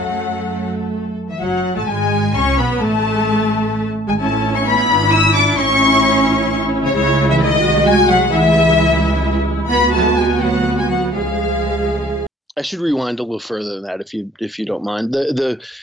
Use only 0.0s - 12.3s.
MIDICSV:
0, 0, Header, 1, 6, 480
1, 0, Start_track
1, 0, Key_signature, 3, "minor"
1, 0, Tempo, 489396
1, 1383, Time_signature, 6, 3, 24, 8
1, 1383, Tempo, 469851
1, 2823, Tempo, 459418
1, 10503, Tempo, 493827
1, 12542, End_track
2, 0, Start_track
2, 0, Title_t, "Violin section"
2, 0, Program_c, 0, 48
2, 0, Note_on_c, 0, 69, 48
2, 1158, Note_off_c, 0, 69, 0
2, 1272, Note_on_c, 0, 76, 50
2, 1378, Note_off_c, 0, 76, 0
2, 1383, Note_on_c, 0, 78, 66
2, 1744, Note_off_c, 0, 78, 0
2, 1754, Note_on_c, 0, 81, 80
2, 1862, Note_on_c, 0, 80, 79
2, 1868, Note_off_c, 0, 81, 0
2, 2337, Note_off_c, 0, 80, 0
2, 2345, Note_on_c, 0, 85, 91
2, 2581, Note_on_c, 0, 83, 70
2, 2585, Note_off_c, 0, 85, 0
2, 2663, Note_off_c, 0, 83, 0
2, 2826, Note_on_c, 0, 81, 88
2, 3887, Note_off_c, 0, 81, 0
2, 4155, Note_on_c, 0, 80, 77
2, 4201, Note_off_c, 0, 80, 0
2, 4263, Note_on_c, 0, 81, 76
2, 4620, Note_off_c, 0, 81, 0
2, 4639, Note_on_c, 0, 85, 91
2, 4685, Note_off_c, 0, 85, 0
2, 4746, Note_on_c, 0, 83, 108
2, 5219, Note_off_c, 0, 83, 0
2, 5228, Note_on_c, 0, 88, 116
2, 5467, Note_on_c, 0, 86, 104
2, 5469, Note_off_c, 0, 88, 0
2, 5702, Note_off_c, 0, 86, 0
2, 5712, Note_on_c, 0, 85, 116
2, 6766, Note_off_c, 0, 85, 0
2, 7039, Note_on_c, 0, 73, 103
2, 7128, Note_off_c, 0, 73, 0
2, 7140, Note_on_c, 0, 73, 106
2, 7495, Note_off_c, 0, 73, 0
2, 7514, Note_on_c, 0, 76, 103
2, 7559, Note_off_c, 0, 76, 0
2, 7625, Note_on_c, 0, 75, 116
2, 8088, Note_off_c, 0, 75, 0
2, 8098, Note_on_c, 0, 80, 109
2, 8333, Note_off_c, 0, 80, 0
2, 8337, Note_on_c, 0, 78, 98
2, 8420, Note_off_c, 0, 78, 0
2, 8564, Note_on_c, 0, 76, 110
2, 9624, Note_off_c, 0, 76, 0
2, 10008, Note_on_c, 0, 83, 96
2, 10238, Note_off_c, 0, 83, 0
2, 10259, Note_on_c, 0, 81, 100
2, 10500, Note_off_c, 0, 81, 0
2, 10507, Note_on_c, 0, 80, 86
2, 10737, Note_off_c, 0, 80, 0
2, 10741, Note_on_c, 0, 78, 88
2, 11093, Note_off_c, 0, 78, 0
2, 11105, Note_on_c, 0, 80, 71
2, 11209, Note_on_c, 0, 78, 72
2, 11218, Note_off_c, 0, 80, 0
2, 11449, Note_off_c, 0, 78, 0
2, 11456, Note_on_c, 0, 77, 73
2, 12542, Note_off_c, 0, 77, 0
2, 12542, End_track
3, 0, Start_track
3, 0, Title_t, "Violin section"
3, 0, Program_c, 1, 48
3, 0, Note_on_c, 1, 78, 58
3, 663, Note_off_c, 1, 78, 0
3, 1265, Note_on_c, 1, 76, 50
3, 1374, Note_off_c, 1, 76, 0
3, 1380, Note_on_c, 1, 78, 57
3, 1740, Note_on_c, 1, 81, 66
3, 1743, Note_off_c, 1, 78, 0
3, 1856, Note_on_c, 1, 80, 66
3, 1860, Note_off_c, 1, 81, 0
3, 2338, Note_on_c, 1, 85, 72
3, 2343, Note_off_c, 1, 80, 0
3, 2577, Note_off_c, 1, 85, 0
3, 2581, Note_on_c, 1, 83, 72
3, 2816, Note_off_c, 1, 83, 0
3, 2820, Note_on_c, 1, 81, 78
3, 3906, Note_off_c, 1, 81, 0
3, 4141, Note_on_c, 1, 80, 64
3, 4190, Note_off_c, 1, 80, 0
3, 4258, Note_on_c, 1, 81, 69
3, 4617, Note_off_c, 1, 81, 0
3, 4637, Note_on_c, 1, 85, 73
3, 4751, Note_on_c, 1, 83, 83
3, 4753, Note_off_c, 1, 85, 0
3, 5227, Note_on_c, 1, 88, 98
3, 5232, Note_off_c, 1, 83, 0
3, 5464, Note_on_c, 1, 86, 91
3, 5468, Note_off_c, 1, 88, 0
3, 5547, Note_off_c, 1, 86, 0
3, 5707, Note_on_c, 1, 85, 101
3, 6764, Note_off_c, 1, 85, 0
3, 7024, Note_on_c, 1, 73, 87
3, 7135, Note_off_c, 1, 73, 0
3, 7152, Note_on_c, 1, 73, 92
3, 7501, Note_off_c, 1, 73, 0
3, 7505, Note_on_c, 1, 76, 84
3, 7552, Note_off_c, 1, 76, 0
3, 7631, Note_on_c, 1, 75, 97
3, 8091, Note_off_c, 1, 75, 0
3, 8092, Note_on_c, 1, 80, 102
3, 8325, Note_off_c, 1, 80, 0
3, 8338, Note_on_c, 1, 78, 91
3, 8571, Note_off_c, 1, 78, 0
3, 8571, Note_on_c, 1, 76, 96
3, 9650, Note_off_c, 1, 76, 0
3, 10001, Note_on_c, 1, 83, 95
3, 10234, Note_off_c, 1, 83, 0
3, 10245, Note_on_c, 1, 81, 73
3, 10493, Note_off_c, 1, 81, 0
3, 10502, Note_on_c, 1, 80, 67
3, 10580, Note_off_c, 1, 80, 0
3, 10736, Note_on_c, 1, 78, 66
3, 11084, Note_off_c, 1, 78, 0
3, 11088, Note_on_c, 1, 80, 62
3, 11208, Note_off_c, 1, 80, 0
3, 11216, Note_on_c, 1, 78, 59
3, 11294, Note_off_c, 1, 78, 0
3, 11459, Note_on_c, 1, 77, 61
3, 12542, Note_off_c, 1, 77, 0
3, 12542, End_track
4, 0, Start_track
4, 0, Title_t, "Viola section"
4, 0, Program_c, 2, 48
4, 0, Note_on_c, 2, 57, 53
4, 1003, Note_off_c, 2, 57, 0
4, 1380, Note_on_c, 2, 54, 67
4, 1718, Note_off_c, 2, 54, 0
4, 1737, Note_on_c, 2, 57, 67
4, 1786, Note_off_c, 2, 57, 0
4, 1862, Note_on_c, 2, 56, 71
4, 2337, Note_off_c, 2, 56, 0
4, 2351, Note_on_c, 2, 61, 74
4, 2584, Note_off_c, 2, 61, 0
4, 2592, Note_on_c, 2, 59, 78
4, 2826, Note_off_c, 2, 59, 0
4, 2830, Note_on_c, 2, 57, 89
4, 3911, Note_off_c, 2, 57, 0
4, 4140, Note_on_c, 2, 56, 69
4, 4190, Note_off_c, 2, 56, 0
4, 4266, Note_on_c, 2, 61, 71
4, 4266, Note_on_c, 2, 64, 77
4, 4948, Note_off_c, 2, 61, 0
4, 4986, Note_on_c, 2, 62, 66
4, 5665, Note_off_c, 2, 62, 0
4, 5709, Note_on_c, 2, 61, 80
4, 7101, Note_off_c, 2, 61, 0
4, 7101, Note_off_c, 2, 64, 0
4, 7139, Note_on_c, 2, 64, 84
4, 7141, Note_on_c, 2, 56, 84
4, 7816, Note_off_c, 2, 64, 0
4, 7854, Note_on_c, 2, 66, 77
4, 8523, Note_off_c, 2, 66, 0
4, 8569, Note_on_c, 2, 64, 75
4, 9970, Note_off_c, 2, 56, 0
4, 9972, Note_off_c, 2, 64, 0
4, 10007, Note_on_c, 2, 59, 73
4, 10012, Note_on_c, 2, 66, 72
4, 11413, Note_off_c, 2, 59, 0
4, 11415, Note_off_c, 2, 66, 0
4, 11447, Note_on_c, 2, 68, 54
4, 11448, Note_on_c, 2, 56, 53
4, 12542, Note_off_c, 2, 56, 0
4, 12542, Note_off_c, 2, 68, 0
4, 12542, End_track
5, 0, Start_track
5, 0, Title_t, "Cello section"
5, 0, Program_c, 3, 48
5, 0, Note_on_c, 3, 54, 60
5, 650, Note_off_c, 3, 54, 0
5, 1260, Note_on_c, 3, 52, 46
5, 1308, Note_off_c, 3, 52, 0
5, 1378, Note_on_c, 3, 54, 58
5, 1735, Note_off_c, 3, 54, 0
5, 1739, Note_on_c, 3, 57, 65
5, 1862, Note_off_c, 3, 57, 0
5, 1863, Note_on_c, 3, 56, 69
5, 2342, Note_on_c, 3, 61, 76
5, 2347, Note_off_c, 3, 56, 0
5, 2580, Note_on_c, 3, 59, 77
5, 2584, Note_off_c, 3, 61, 0
5, 2816, Note_off_c, 3, 59, 0
5, 2819, Note_on_c, 3, 57, 73
5, 3883, Note_off_c, 3, 57, 0
5, 4143, Note_on_c, 3, 56, 61
5, 4192, Note_off_c, 3, 56, 0
5, 4263, Note_on_c, 3, 57, 66
5, 4620, Note_off_c, 3, 57, 0
5, 4623, Note_on_c, 3, 61, 84
5, 4672, Note_off_c, 3, 61, 0
5, 4741, Note_on_c, 3, 59, 89
5, 5217, Note_off_c, 3, 59, 0
5, 5223, Note_on_c, 3, 64, 88
5, 5466, Note_off_c, 3, 64, 0
5, 5470, Note_on_c, 3, 62, 92
5, 5707, Note_on_c, 3, 61, 86
5, 5709, Note_off_c, 3, 62, 0
5, 6785, Note_off_c, 3, 61, 0
5, 7028, Note_on_c, 3, 49, 79
5, 7133, Note_off_c, 3, 49, 0
5, 7146, Note_on_c, 3, 49, 85
5, 7497, Note_off_c, 3, 49, 0
5, 7504, Note_on_c, 3, 52, 91
5, 7621, Note_on_c, 3, 51, 90
5, 7623, Note_off_c, 3, 52, 0
5, 8095, Note_on_c, 3, 56, 91
5, 8096, Note_off_c, 3, 51, 0
5, 8179, Note_off_c, 3, 56, 0
5, 8329, Note_on_c, 3, 54, 99
5, 8562, Note_off_c, 3, 54, 0
5, 8562, Note_on_c, 3, 52, 89
5, 9624, Note_off_c, 3, 52, 0
5, 10012, Note_on_c, 3, 59, 98
5, 10240, Note_off_c, 3, 59, 0
5, 10256, Note_on_c, 3, 57, 77
5, 10498, Note_off_c, 3, 57, 0
5, 10503, Note_on_c, 3, 56, 79
5, 10581, Note_off_c, 3, 56, 0
5, 10736, Note_on_c, 3, 54, 74
5, 11084, Note_off_c, 3, 54, 0
5, 11086, Note_on_c, 3, 56, 64
5, 11204, Note_on_c, 3, 54, 62
5, 11206, Note_off_c, 3, 56, 0
5, 11451, Note_off_c, 3, 54, 0
5, 11452, Note_on_c, 3, 53, 63
5, 12542, Note_off_c, 3, 53, 0
5, 12542, End_track
6, 0, Start_track
6, 0, Title_t, "Double bass section"
6, 0, Program_c, 4, 48
6, 0, Note_on_c, 4, 42, 46
6, 1181, Note_off_c, 4, 42, 0
6, 1379, Note_on_c, 4, 30, 53
6, 1717, Note_off_c, 4, 30, 0
6, 1742, Note_on_c, 4, 33, 64
6, 1791, Note_off_c, 4, 33, 0
6, 1862, Note_on_c, 4, 32, 73
6, 2336, Note_off_c, 4, 32, 0
6, 2346, Note_on_c, 4, 37, 83
6, 2584, Note_on_c, 4, 35, 78
6, 2586, Note_off_c, 4, 37, 0
6, 2822, Note_off_c, 4, 35, 0
6, 2825, Note_on_c, 4, 33, 72
6, 3886, Note_off_c, 4, 33, 0
6, 4146, Note_on_c, 4, 32, 73
6, 4258, Note_off_c, 4, 32, 0
6, 4267, Note_on_c, 4, 33, 70
6, 4949, Note_off_c, 4, 33, 0
6, 4986, Note_on_c, 4, 32, 78
6, 5705, Note_on_c, 4, 33, 80
6, 5707, Note_off_c, 4, 32, 0
6, 7112, Note_off_c, 4, 33, 0
6, 7143, Note_on_c, 4, 37, 75
6, 7846, Note_off_c, 4, 37, 0
6, 7860, Note_on_c, 4, 36, 78
6, 8554, Note_off_c, 4, 36, 0
6, 8570, Note_on_c, 4, 37, 74
6, 10007, Note_on_c, 4, 38, 70
6, 10014, Note_off_c, 4, 37, 0
6, 11424, Note_off_c, 4, 38, 0
6, 11455, Note_on_c, 4, 37, 58
6, 12542, Note_off_c, 4, 37, 0
6, 12542, End_track
0, 0, End_of_file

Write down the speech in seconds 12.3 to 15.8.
I should rewind a little further than that, if you if you don't mind. The the